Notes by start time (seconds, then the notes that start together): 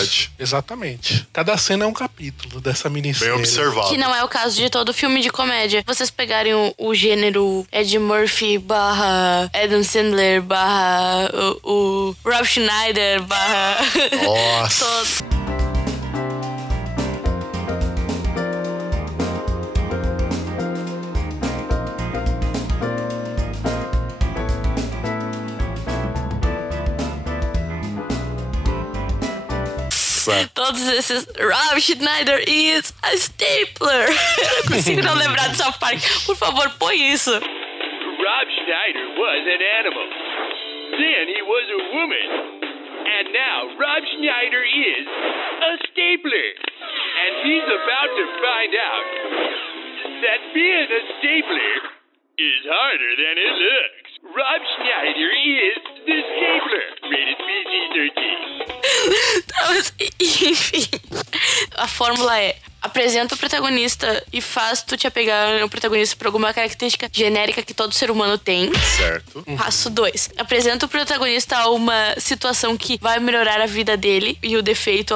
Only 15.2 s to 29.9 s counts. Already playing: C3 A#3 E4
15.31 C2 G3 C4 D4 E4 A#4, kick, hi-hat pedal, ride
15.47 C2 D4 G4 C5 E5, ride
15.59 muted clean electric guitar stroke, kick, snare, hi-hat pedal
15.75 D4 E4 A#4, kick, snare, ride
15.87 muted clean electric guitar stroke, snare, hi-hat pedal, ride
16.02 G3 D4 E4 A#4, ride
16.13 C3 D4 G4 C5 E5 G#5, muted clean electric guitar stroke, hi-hat pedal
16.30 muted clean electric guitar stroke, ride
16.41 G5, hi-hat pedal, ride
16.58 muted clean electric guitar stroke, snare, ride
16.70 A#1 G3 D4 E4 A#4, kick, snare, hi-hat pedal
16.85 E5, muted clean electric guitar stroke, ride
16.97 C2 G3 D4 E4 G4 A#4 C5 D5, snare, hi-hat pedal, ride
17.14 ride
17.23 F2 F3 C4 D#4 F4 G4 G#4 A#4 D#5, muted clean electric guitar stroke, kick, hi-hat pedal
17.41 muted clean electric guitar stroke, ride
17.53 F2 G#3 A#3 D#4 G4, hi-hat pedal, ride
17.67 F2 C4 F4 A#4 D#5, ride
17.81 muted clean electric guitar stroke, kick, snare, hi-hat pedal
17.97 A#3 D#4 G4, kick, snare, ride
18.09 snare, hi-hat pedal, ride
18.24 G#3 A#3 D#4 G4, kick, ride
18.35 F3 C4 F4 A#4 D5, muted clean electric guitar stroke, hi-hat pedal
18.52 muted clean electric guitar stroke, ride
18.64 hi-hat pedal, ride
18.80 muted clean electric guitar stroke, ride
18.92 D#2 G#3 A#3 D#4 G4, kick, hi-hat pedal
19.07 muted clean electric guitar stroke, ride
19.19 F2 G#3 A#3 C4 D#4 F4 G4 A#4 D#5, snare, hi-hat pedal, ride
19.35 ride
19.47 F2 C5, muted clean electric guitar stroke, kick, hi-hat pedal
19.63 muted clean electric guitar stroke, ride
19.75 F2 G#3 A#3 D#4 G4, kick, hi-hat pedal, ride
19.90 F2 C4 F4 A#4 C5, ride
20.04 muted clean electric guitar stroke, kick, hi-hat pedal
20.19 A#3 D#4 G4, kick, ride
20.31 muted clean electric guitar stroke, snare, hi-hat pedal, ride
20.47 G#3 A#3 D#4 G4, ride
20.58 F3 C4 F4 A#4 F5, hi-hat pedal
20.74 muted clean electric guitar stroke, snare, ride
20.87 hi-hat pedal, ride
21.03 muted clean electric guitar stroke, ride
21.15 D#2 G#3 A#3 D#4 G4, kick, snare, hi-hat pedal
21.31 muted clean electric guitar stroke, ride
21.41 B1 G#3 A#3 C4 D#4 F4 G4 A#4 D#5, snare, hi-hat pedal, ride
21.58 ride
21.69 A#1 G#3 A#3 C4 F4 A#4 D#5, muted clean electric guitar stroke, kick, hi-hat pedal
21.87 muted clean electric guitar stroke, ride
21.98 A#1 F3 A#3 D#4 G#4, hi-hat pedal, ride
22.13 A#1 C4 F4 A#4 F5, ride
22.26 muted clean electric guitar stroke, kick, hi-hat pedal
22.42 A#3 D#4 G#4, kick, snare, ride
22.54 muted clean electric guitar stroke, snare, hi-hat pedal, ride
22.69 F3 A#3 D#4 G#4, kick, ride
22.81 A#2 C4 F4 A#4 D5, muted clean electric guitar stroke, hi-hat pedal
22.98 muted clean electric guitar stroke, ride
23.10 hi-hat pedal, ride
23.25 muted clean electric guitar stroke, ride
23.37 G#1 F3 A#3 D#4 G#4, kick, hi-hat pedal
23.53 muted clean electric guitar stroke, snare, ride
23.64 A#1 F3 A#3 C4 D#4 F4 G#4 A#4 D#5, snare, hi-hat pedal, ride
23.81 ride
23.93 A#1, muted clean electric guitar stroke, kick, hi-hat pedal
24.09 muted clean electric guitar stroke, ride
24.21 A1 F3 G3 A3 C#4 E4 G4, kick, hi-hat pedal, ride
24.35 A1 B3 E4 A4 C#5, ride
24.49 muted clean electric guitar stroke, kick, snare, hi-hat pedal
24.64 C#4 E4 G4, kick, ride
24.76 muted clean electric guitar stroke, snare, hi-hat pedal, ride
24.92 F3 C#4 E4 G4, ride
25.03 A2 B3 E4 A4 E5, muted clean electric guitar stroke, hi-hat pedal
25.19 muted clean electric guitar stroke, ride
25.33 hi-hat pedal, ride
25.47 muted clean electric guitar stroke, ride
25.59 A1 F3 C#4 E4 G4 C#5, kick, hi-hat pedal
25.75 muted clean electric guitar stroke, snare, ride
25.86 B1 F3 B3 C#4 E4 G4 A4 C#5 E5, snare, hi-hat pedal
26.03 high tom
26.15 C#2 A5, muted clean electric guitar stroke, hi-hat pedal, mid tom
26.31 muted clean electric guitar stroke, floor tom
26.41 D2 D3 F3 B3 E4 A4 D5, kick, ride
26.58 muted clean electric guitar stroke
26.70 D2 F3 B3 E4 A4, hi-hat pedal, ride
26.86 muted clean electric guitar stroke, kick
26.99 F3 B3 E4 A4 F5, snare, ride
27.14 muted clean electric guitar stroke
27.25 D2 F3 B3 E4 A4 D5 E5, hi-hat pedal, ride
27.42 muted clean electric guitar stroke, kick, ride
27.54 E2 E3 D4 F4 G#4 E5, muted clean electric guitar stroke, kick, ride
27.70 F3 B3 D4 G#4
27.81 G#2, snare, hi-hat pedal, ride
27.96 D4 F4 G#4 B4, muted fretless electric bass stroke, muted clean electric guitar stroke
28.09 B1 E5, snare, ride
28.26 muted clean electric guitar stroke
28.38 C5, muted clean electric guitar stroke, hi-hat pedal, ride
28.53 D2 B3 D4 G#4, kick, ride
28.65 A1 G3 A3 C4 D4 E4 G4 B4 C5, kick, ride
28.82 muted clean electric guitar stroke
28.93 G1 G3 C4 E4 B4, hi-hat pedal, ride
29.09 muted clean electric guitar stroke, kick, ride
29.22 G3 C4 E4 B4 E5, snare, ride
29.39 muted clean electric guitar stroke
29.49 B1 G3 A3 C4 D4 E4 G4 B4 D5, hi-hat pedal, ride
29.65 muted clean electric guitar stroke, snare, ride
29.76 C2 C3 B3 D4 E4 E5, muted clean electric guitar stroke, ride